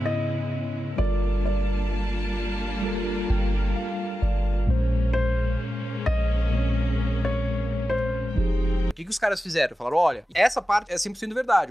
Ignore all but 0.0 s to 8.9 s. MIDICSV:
0, 0, Header, 1, 5, 480
1, 0, Start_track
1, 0, Tempo, 923077
1, 512, Time_signature, 4, 2, 24, 8
1, 4632, End_track
2, 0, Start_track
2, 0, Title_t, "Grand piano"
2, 0, Program_c, 0, 0
2, 29, Note_on_c, 0, 75, 87
2, 511, Note_on_c, 0, 74, 93
2, 525, Note_off_c, 0, 75, 0
2, 734, Note_off_c, 0, 74, 0
2, 756, Note_on_c, 0, 74, 79
2, 2173, Note_off_c, 0, 74, 0
2, 2670, Note_on_c, 0, 72, 98
2, 3130, Note_off_c, 0, 72, 0
2, 3152, Note_on_c, 0, 75, 101
2, 3768, Note_on_c, 0, 73, 88
2, 3790, Note_off_c, 0, 75, 0
2, 4105, Note_on_c, 0, 72, 90
2, 4121, Note_off_c, 0, 73, 0
2, 4632, Note_off_c, 0, 72, 0
2, 4632, End_track
3, 0, Start_track
3, 0, Title_t, "Tine electric piano"
3, 0, Program_c, 1, 4
3, 0, Control_c, 1, 64, 127
3, 0, Note_on_c, 1, 49, 70
3, 0, Note_on_c, 1, 59, 63
3, 0, Note_on_c, 1, 64, 63
3, 0, Note_on_c, 1, 73, 77
3, 332, Note_off_c, 1, 49, 0
3, 336, Note_off_c, 1, 59, 0
3, 340, Note_off_c, 1, 64, 0
3, 344, Note_off_c, 1, 73, 0
3, 500, Note_on_c, 1, 55, 68
3, 508, Note_on_c, 1, 65, 67
3, 516, Note_on_c, 1, 69, 60
3, 518, Control_c, 1, 64, 0
3, 524, Note_on_c, 1, 70, 80
3, 600, Control_c, 1, 64, 127
3, 1293, Note_off_c, 1, 55, 0
3, 1296, Note_off_c, 1, 65, 0
3, 1300, Note_off_c, 1, 69, 0
3, 1305, Note_off_c, 1, 70, 0
3, 1462, Note_on_c, 1, 55, 86
3, 1470, Note_on_c, 1, 65, 75
3, 1477, Note_on_c, 1, 69, 74
3, 1486, Note_on_c, 1, 70, 96
3, 1716, Note_on_c, 1, 79, 66
3, 1937, Note_off_c, 1, 79, 0
3, 1955, Note_on_c, 1, 77, 70
3, 2176, Note_off_c, 1, 77, 0
3, 2194, Note_on_c, 1, 74, 67
3, 2253, Note_off_c, 1, 55, 0
3, 2257, Note_off_c, 1, 65, 0
3, 2261, Note_off_c, 1, 69, 0
3, 2265, Note_off_c, 1, 70, 0
3, 2416, Note_off_c, 1, 74, 0
3, 2421, Note_on_c, 1, 46, 83
3, 2429, Note_on_c, 1, 56, 76
3, 2437, Note_on_c, 1, 61, 76
3, 2438, Control_c, 1, 64, 0
3, 2446, Note_on_c, 1, 72, 95
3, 2536, Control_c, 1, 64, 127
3, 3213, Note_off_c, 1, 46, 0
3, 3217, Note_off_c, 1, 56, 0
3, 3221, Note_off_c, 1, 61, 0
3, 3225, Note_off_c, 1, 72, 0
3, 3382, Note_on_c, 1, 46, 67
3, 3390, Note_on_c, 1, 56, 65
3, 3399, Note_on_c, 1, 60, 51
3, 3406, Note_on_c, 1, 73, 75
3, 3432, Note_on_c, 1, 61, 62
3, 3435, Note_off_c, 1, 60, 0
3, 4173, Note_off_c, 1, 46, 0
3, 4177, Note_off_c, 1, 56, 0
3, 4185, Note_off_c, 1, 73, 0
3, 4198, Note_off_c, 1, 61, 0
3, 4342, Note_on_c, 1, 53, 70
3, 4349, Note_on_c, 1, 63, 64
3, 4357, Control_c, 1, 64, 0
3, 4358, Note_on_c, 1, 67, 64
3, 4365, Note_on_c, 1, 68, 75
3, 4458, Control_c, 1, 64, 127
3, 4632, Note_off_c, 1, 53, 0
3, 4632, Note_off_c, 1, 63, 0
3, 4632, Note_off_c, 1, 67, 0
3, 4632, Note_off_c, 1, 68, 0
3, 4632, End_track
4, 0, Start_track
4, 0, Title_t, "String section"
4, 0, Program_c, 2, 48
4, 0, Note_on_c, 2, 49, 78
4, 0, Note_on_c, 2, 56, 74
4, 0, Note_on_c, 2, 59, 72
4, 0, Note_on_c, 2, 61, 70
4, 0, Note_on_c, 2, 64, 88
4, 492, Note_off_c, 2, 49, 0
4, 492, Note_off_c, 2, 56, 0
4, 493, Note_off_c, 2, 59, 0
4, 493, Note_off_c, 2, 61, 0
4, 493, Note_off_c, 2, 64, 0
4, 511, Note_on_c, 2, 55, 79
4, 511, Note_on_c, 2, 65, 73
4, 512, Note_on_c, 2, 58, 82
4, 512, Note_on_c, 2, 62, 70
4, 512, Note_on_c, 2, 81, 70
4, 2412, Note_off_c, 2, 55, 0
4, 2412, Note_off_c, 2, 65, 0
4, 2412, Note_off_c, 2, 81, 0
4, 2413, Note_off_c, 2, 58, 0
4, 2413, Note_off_c, 2, 62, 0
4, 2433, Note_on_c, 2, 56, 76
4, 2433, Note_on_c, 2, 58, 70
4, 2433, Note_on_c, 2, 61, 86
4, 4333, Note_off_c, 2, 56, 0
4, 4333, Note_off_c, 2, 58, 0
4, 4333, Note_off_c, 2, 61, 0
4, 4351, Note_on_c, 2, 56, 89
4, 4352, Note_on_c, 2, 53, 82
4, 4352, Note_on_c, 2, 60, 68
4, 4353, Note_on_c, 2, 63, 71
4, 4353, Note_on_c, 2, 79, 71
4, 4632, Note_off_c, 2, 53, 0
4, 4632, Note_off_c, 2, 56, 0
4, 4632, Note_off_c, 2, 60, 0
4, 4632, Note_off_c, 2, 63, 0
4, 4632, Note_off_c, 2, 79, 0
4, 4632, End_track
5, 0, Start_track
5, 0, Title_t, "808-style bass"
5, 0, Program_c, 3, 38
5, 0, Note_on_c, 3, 44, 105
5, 491, Note_off_c, 3, 44, 0
5, 513, Note_on_c, 3, 31, 109
5, 1691, Note_off_c, 3, 31, 0
5, 1713, Note_on_c, 3, 31, 99
5, 1943, Note_off_c, 3, 31, 0
5, 2194, Note_on_c, 3, 31, 98
5, 2423, Note_off_c, 3, 31, 0
5, 2433, Note_on_c, 3, 34, 104
5, 2893, Note_off_c, 3, 34, 0
5, 3155, Note_on_c, 3, 34, 102
5, 4332, Note_off_c, 3, 34, 0
5, 4353, Note_on_c, 3, 29, 103
5, 4632, Note_off_c, 3, 29, 0
5, 4632, End_track
0, 0, End_of_file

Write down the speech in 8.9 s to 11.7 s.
O que, que os caras fizeram? Falaram: olha, essa parte é 100% verdade.